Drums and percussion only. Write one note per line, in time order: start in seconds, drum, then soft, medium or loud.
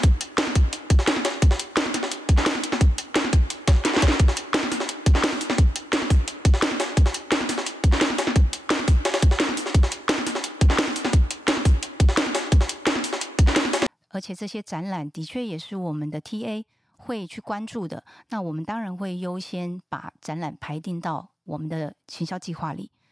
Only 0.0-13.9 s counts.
0.03 kick loud
0.03 closed hi-hat medium
0.21 closed hi-hat medium
0.38 snare loud
0.38 closed hi-hat medium
0.47 snare soft
0.55 kick loud
0.55 closed hi-hat medium
0.73 closed hi-hat medium
0.90 kick loud
0.90 closed hi-hat medium
0.99 snare medium
1.07 snare loud
1.07 closed hi-hat medium
1.16 snare soft
1.25 snare loud
1.25 closed hi-hat medium
1.42 kick loud
1.42 closed hi-hat medium
1.51 snare medium
1.59 closed hi-hat loud
1.59 closed hi-hat medium
1.77 snare loud
1.77 closed hi-hat medium
1.86 snare soft
1.94 snare soft
1.94 closed hi-hat medium
1.94 closed hi-hat loud
2.03 snare medium
2.11 closed hi-hat medium
2.29 kick loud
2.29 closed hi-hat medium
2.29 closed hi-hat loud
2.37 snare medium
2.37 snare soft
2.46 snare loud
2.46 closed hi-hat medium
2.46 open hi-hat medium
2.55 snare soft
2.64 closed hi-hat medium
2.64 closed hi-hat loud
2.72 snare medium
2.72 snare soft
2.81 kick loud
2.81 closed hi-hat medium
2.98 closed hi-hat medium
2.98 closed hi-hat loud
3.16 snare loud
3.16 closed hi-hat medium
3.24 snare soft
3.33 kick loud
3.33 closed hi-hat medium
3.33 closed hi-hat loud
3.50 closed hi-hat medium
3.68 kick loud
3.68 snare loud
3.68 closed hi-hat medium
3.68 closed hi-hat loud
3.85 snare medium
3.85 closed hi-hat medium
3.94 snare soft
3.96 snare medium
4.02 kick medium
4.02 snare loud
4.02 closed hi-hat loud
4.02 closed hi-hat medium
4.08 snare loud
4.11 snare medium
4.20 kick loud
4.20 closed hi-hat medium
4.28 snare medium
4.37 closed hi-hat loud
4.37 closed hi-hat medium
4.54 snare loud
4.54 closed hi-hat medium
4.63 snare medium
4.72 snare soft
4.72 closed hi-hat medium
4.72 open hi-hat medium
4.80 snare medium
4.89 closed hi-hat medium
5.06 kick loud
5.06 closed hi-hat loud
5.06 closed hi-hat medium
5.15 snare soft
5.15 snare medium
5.24 snare loud
5.24 closed hi-hat medium
5.24 open hi-hat medium
5.32 snare soft
5.41 closed hi-hat medium
5.41 open hi-hat medium
5.50 snare medium
5.50 snare soft
5.58 kick loud
5.58 closed hi-hat medium
5.76 closed hi-hat medium
5.93 snare loud
5.93 closed hi-hat medium
6.02 snare medium
6.10 kick loud
6.10 closed hi-hat medium
6.10 open hi-hat medium
6.28 closed hi-hat medium
6.45 kick loud
6.45 closed hi-hat medium
6.54 snare medium
6.62 snare loud
6.62 closed hi-hat medium
6.71 snare medium
6.80 snare loud
6.80 closed hi-hat medium
6.80 open hi-hat medium
6.97 kick loud
6.97 closed hi-hat medium
7.06 snare medium
7.14 closed hi-hat medium
7.32 snare loud
7.32 closed hi-hat medium
7.40 snare soft
7.49 snare soft
7.49 closed hi-hat medium
7.49 open hi-hat medium
7.58 snare medium
7.66 closed hi-hat medium
7.84 kick loud
7.84 closed hi-hat medium
7.92 snare medium
7.92 snare soft
8.01 snare loud
8.01 closed hi-hat medium
8.01 open hi-hat medium
8.10 snare soft
8.18 snare loud
8.18 closed hi-hat medium
8.18 open hi-hat medium
8.27 snare soft
8.36 kick loud
8.36 closed hi-hat medium
8.53 closed hi-hat medium
8.70 snare loud
8.70 closed hi-hat medium
8.79 snare soft
8.88 kick loud
8.88 closed hi-hat medium
8.88 open hi-hat medium
9.05 snare loud
9.05 closed hi-hat medium
9.14 snare loud
9.14 closed hi-hat medium
9.22 kick loud
9.22 closed hi-hat medium
9.31 snare medium
9.40 snare loud
9.40 closed hi-hat medium
9.48 snare soft
9.57 closed hi-hat medium
9.57 open hi-hat medium
9.66 snare soft
9.74 kick loud
9.74 closed hi-hat medium
9.83 snare medium
9.92 closed hi-hat medium
10.09 snare loud
10.09 closed hi-hat medium
10.18 snare soft
10.27 snare soft
10.27 closed hi-hat medium
10.27 open hi-hat medium
10.35 snare medium
10.44 closed hi-hat medium
10.61 kick loud
10.61 closed hi-hat medium
10.70 snare soft
10.70 snare medium
10.79 snare loud
10.79 closed hi-hat medium
10.79 open hi-hat medium
10.87 snare soft
10.96 closed hi-hat medium
10.96 open hi-hat medium
11.05 snare medium
11.05 snare soft
11.13 kick loud
11.13 closed hi-hat medium
11.31 closed hi-hat medium
11.48 snare loud
11.48 closed hi-hat medium
11.57 snare soft
11.65 kick loud
11.65 closed hi-hat medium
11.65 open hi-hat medium
11.83 closed hi-hat medium
12.00 kick loud
12.00 closed hi-hat medium
12.09 snare medium
12.17 snare loud
12.17 closed hi-hat medium
12.26 snare soft
12.35 snare loud
12.35 closed hi-hat medium
12.35 open hi-hat medium
12.52 kick loud
12.52 closed hi-hat medium
12.61 snare medium
12.69 closed hi-hat medium
12.87 snare loud
12.87 closed hi-hat medium
12.95 snare soft
13.04 closed hi-hat medium
13.04 open hi-hat medium
13.13 snare medium
13.21 closed hi-hat medium
13.39 kick loud
13.39 closed hi-hat loud
13.39 closed hi-hat medium
13.47 snare medium
13.47 snare soft
13.56 snare loud
13.56 closed hi-hat medium
13.56 open hi-hat medium
13.65 snare soft
13.73 snare loud
13.73 closed hi-hat medium
13.73 open hi-hat medium
13.82 snare medium
13.82 snare soft
13.82 closed hi-hat medium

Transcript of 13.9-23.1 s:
而且这些展览的确也是我们的 TA 会去关注的，那我们当然会优先把展览排定到我们的行销计划里。